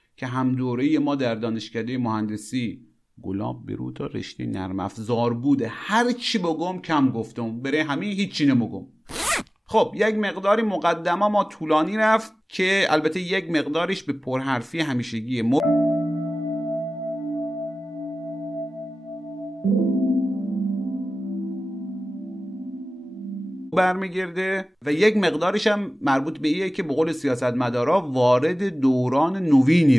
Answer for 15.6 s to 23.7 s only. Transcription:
fm electric piano
15.63 E3 A#3 D4 E5
19.64 G3 A3
19.71 B3 C4
19.79 E4

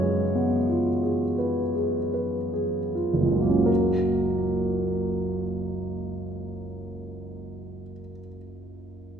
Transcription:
grand piano
Already playing: F#2 C#3 G#3 F4 G#4 B4 C#5
0.03 G#3
0.35 B3
0.70 F4
1.03 G#4
1.38 B4
1.75 G#4
2.14 B4
2.53 G#4
2.95 F4
3.13 F#1
3.22 C#2
3.31 F#3 G#3
3.41 A#3
3.49 C#4
3.58 F#4
3.66 A#4

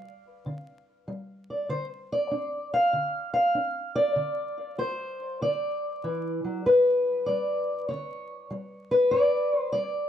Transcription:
steel-string acoustic guitar
Already playing: G3 F5
0.46 D3
1.08 G3
1.50 D5
1.69 D3 C5
2.12 D5
2.31 D4
2.74 F5
2.93 D3
3.34 F5
3.55 D4
3.96 D5
4.16 D3
4.78 F#4 C5
5.41 D3 D5
6.04 E3
6.44 F#3
6.66 G2 B4
7.26 G3 D5
7.89 D3 C#5
8.51 G3
8.91 B4
9.11 G2 D5
9.59 C5
9.72 G3 D5

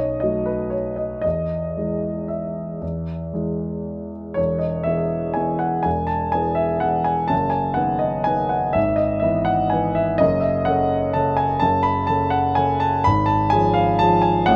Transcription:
grand piano
Already playing: B1 C#5 D#5
0.20 F#3 A3 F#4 D#5
0.46 B4
0.70 C#5
0.96 D#5
1.22 E2 D#5
1.77 E3 G#3 G#4
2.28 E5
2.81 E2
3.33 E3 G#3 G#4
4.34 E1 E2 C#5
4.59 D#5
4.84 E3 B3 G#4 E5
5.34 E3 B3 G#4 G#5
5.59 F#5
5.83 E1 E2 G#5
6.07 A5
6.32 E3 B3 G#4 G#5
6.55 E5
6.80 E3 B3 G#4 F#5
7.04 G#5
7.28 F#1 F#2 A5
7.50 G#5
7.74 D#3 B3 B4 F#5
7.99 D#5
8.24 D#3 B3 B4 G#5
8.49 F#5
8.73 G#1 G#2 E5
8.96 D#5
9.20 E3 B3 B4 E5
9.45 F#5
9.70 E3 B3 B4 G#5
9.95 E5
10.18 F#1 F#2 D#5
10.40 E5
10.65 C#3 C#4 A4 F#5
11.13 C#3 C#4 A4 A5
11.37 G#5
11.60 F#1 F#2 A5
11.83 B5
12.07 C#3 C#4 A4 A5
12.30 F#5
12.55 C#3 C#4 A4 G#5
12.80 A5
13.04 G#1 G#2 B5
13.26 A5
13.50 F3 C#4 G#4 G#5
13.74 F5
13.99 F3 C#4 G#4 A5
14.22 G#5
14.46 A1 A2 F#5

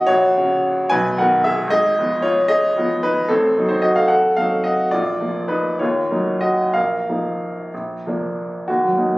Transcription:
upright piano
Already playing: D#3 B3 D#4 F#4 B4 D#5 F#5
0.07 A#1 F#4 C#5
0.38 C#3 C#4 F#4
0.90 B1 B4 G#5
1.18 D#3 B3 F#4 A#4 F#5
1.44 G#4 E5
1.67 G#1 D#5
1.71 G#4
1.99 F3 B3 F4
2.22 F4 C#5
2.48 G#4 D#5
2.78 F3 B3 F4
3.03 D#4 B4
3.29 A1 C4 A4
3.58 F#3 C4 D#4
3.69 D#4 C5
3.82 F#4 D#5
3.96 A4 F5
4.08 A4 F#5
4.37 F#3 C4 D#4 A4 F5
4.64 F#4 D#5
4.91 A#1 F4 D5
5.21 F3 A#3 F4
5.48 D#4 B4
5.79 D#2 F4 C#5
6.11 F#3 A#3 D#4
6.41 F#4 D#5
6.74 A#1 A#4 F5
7.09 F3 A#3 D#4
7.74 A#1
8.07 F3 A#3 D4
8.68 D#2 F#4
8.84 F#3
8.97 A#3 D#4
9.12 A#2

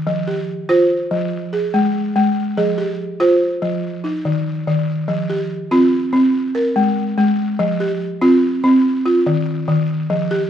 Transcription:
balafon
0.07 F3
0.27 G4
0.69 F4 C5
1.11 F3
1.53 G#4
1.74 G#3
2.16 G#3
2.57 F3 G#4
2.78 G4
3.20 F4 C5
3.62 F3
4.04 D#4
4.25 D#3
4.67 D#3
5.08 F3
5.30 G4
5.71 C4 F4
6.13 C4
6.55 A#4
6.76 G#3
7.18 G#3
7.59 F3
7.80 G4
8.21 C4 F4
8.64 C4
9.06 F4
9.26 D#3
9.68 D#3
10.10 F3
10.31 G4

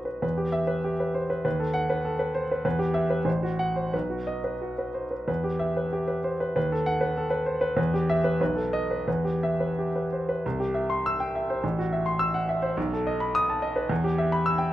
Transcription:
grand piano
Already playing: B1 F#4 B4 C5 D#5
0.05 B4
0.22 E2 B4
0.37 G4
0.52 E5
0.67 B4
0.84 G4
1.00 B4
1.14 C5
1.30 B4
1.45 D#2 B4
1.60 A4
1.74 F#5
1.90 B4
2.05 A4
2.19 B4
2.35 C5
2.52 B4
2.65 E2 B4
2.79 G4
2.94 E5
3.10 B4
3.25 A1 C5
3.43 F#4
3.59 F#5
3.76 C5
3.93 B1 B4
4.10 F#4
4.27 D#5
4.44 B4
4.62 F#4
4.78 B4
4.94 C5
5.11 B4
5.28 E2 B4
5.44 G4
5.59 E5
5.77 B4
5.93 G4
6.08 B4
6.24 C5
6.40 B4
6.56 D#2 B4
6.72 A4
6.86 F#5
7.01 B4
7.17 A4
7.30 B4
7.46 C5
7.61 B4
7.77 E2 B4
7.94 G4
8.10 E5
8.24 B4
8.40 B1 B4
8.56 A4
8.73 D#5
8.91 B4
9.08 E2 B4
9.25 G4
9.43 E5
9.60 B4
9.79 G4
9.95 B4
10.13 C5
10.29 B4
10.46 C2
10.60 G4
10.74 E5
10.90 C6
11.06 E6
11.20 G5
11.35 E5
11.50 C5
11.64 A1
11.79 F#4
11.92 E5
12.06 C6
12.19 E6
12.34 F#5
12.49 E5
12.62 C5
12.77 B1
12.93 A4
13.07 D#5
13.20 B5
13.35 D#6
13.50 A5
13.62 D#5
13.76 B4
13.89 E2
14.04 G4
14.18 E5
14.32 B5
14.46 E6
14.58 G5

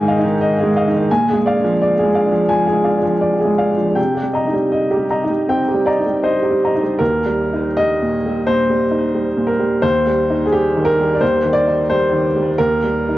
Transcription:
upright piano
Already playing: G#2 D#3 G#3 D#4 G#4 D#5 F5 G#5
0.08 D#5 F5
0.19 D#4
0.25 D#3
0.41 D#5
0.59 G#4
0.64 G#3
0.76 D#5 F5
0.88 D#4
0.94 D#3
1.11 A#2 G#5
1.29 G#4
1.33 G#3
1.46 D5 F5
1.57 D4
1.64 F3
1.82 D5
1.98 G#4
2.03 G#3
2.14 D5 F5
2.26 D4
2.32 F3
2.49 F3 G#5
2.67 G#4
2.73 G#3
2.84 D5 F5
2.98 D4
3.03 F3
3.21 D5
3.40 G#4
3.45 G#3
3.58 D5 F5
3.71 D4
3.77 F3
3.95 C3 G5
4.14 G4
4.23 G3
4.33 D#5 A#5
4.47 D#4
4.53 G3
4.72 D#5
4.91 G4
4.96 G3
5.11 D#5 A#5
5.24 D#4
5.30 G3
5.49 C4 G5
5.68 G4
5.74 G3
5.86 D5 D#5 A#5
5.99 D#4
6.06 G3
6.24 C5 D#5
6.43 G4
6.51 G3
6.64 D#5 A#5
6.75 D#4
6.83 G3
6.99 D#2 A#4
7.26 G3
7.53 D#4
7.77 G3 D#5
8.02 A#2
8.26 G3
8.47 A#2 C5
8.70 G3
8.91 D#4
9.14 G3
9.37 A#2
9.47 A#4
9.59 G3
9.82 D#2 C5
10.07 G3
10.30 D#4
10.46 G#4
10.52 G3 G4
10.77 D#3
10.85 A#4
11.00 G3
11.15 D5
11.21 D#2 C5
11.45 D#3
11.53 D5
11.68 D#4
11.90 G3 C5
12.13 D#3
12.36 G3
12.58 D#2 A#4
12.84 G3
13.09 D#4

